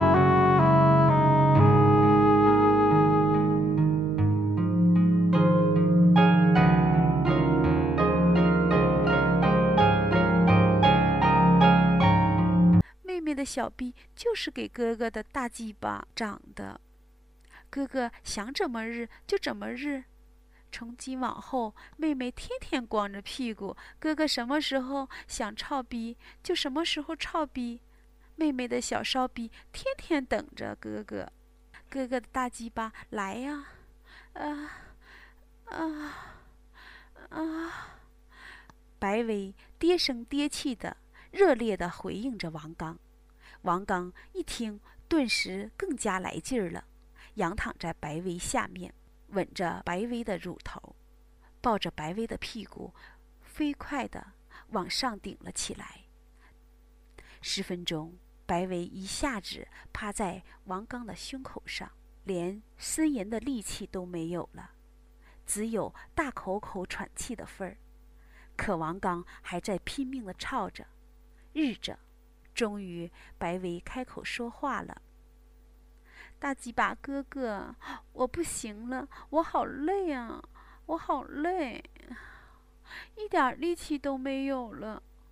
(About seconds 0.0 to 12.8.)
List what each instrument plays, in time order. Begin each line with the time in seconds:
Already playing: harp F#1 F#2 G#3 A#3, cor anglais E4
0.14 harp C#3, cor anglais F#4
0.59 harp G#3, cor anglais E4
1.08 harp C#3, cor anglais D#4
1.55 harp G#1 G#2
1.60 cor anglais G#4
2.02 harp G#3
2.46 harp A#3
2.91 harp D#3
3.34 harp G#3
3.77 harp D#3
4.18 harp G#2
4.57 harp F3
4.95 harp G#3
5.33 harp D#3 F4 G#4 C5
5.76 harp F3
6.16 harp D#3 G#4 C#5 F5 G#5
6.55 harp C#2 F#4 B4 D#5 F#5
6.94 harp E3
7.25 harp C#4 D#4 F4 A#4 F5
7.30 harp C#5
7.64 harp D#2
7.98 harp F3 G#4 C5 D#5
8.35 harp C4 D#4 F4 A#4 C#5 F5
8.71 harp C#2 G#4 C5 D#5
9.04 harp F3 F4 F5
9.09 harp A#4 C#5
9.42 harp G#3 G4 C5 D#5 G5
9.77 harp G#2 G#4 C#5 F5 G#5
10.11 harp F3 F4 A#4 F5
10.15 harp C#5
10.47 harp G#2 G4 C5 D#5 G5
10.83 harp C#2 G#4 C#5 F5 G#5
11.21 harp F3 A#4 D#5 G5 A#5
11.60 harp G#3 G#4 C#5 F5 G#5
12.00 harp G#2 C#5 G5 A#5 C#6
12.38 harp F3
12.73 harp G#2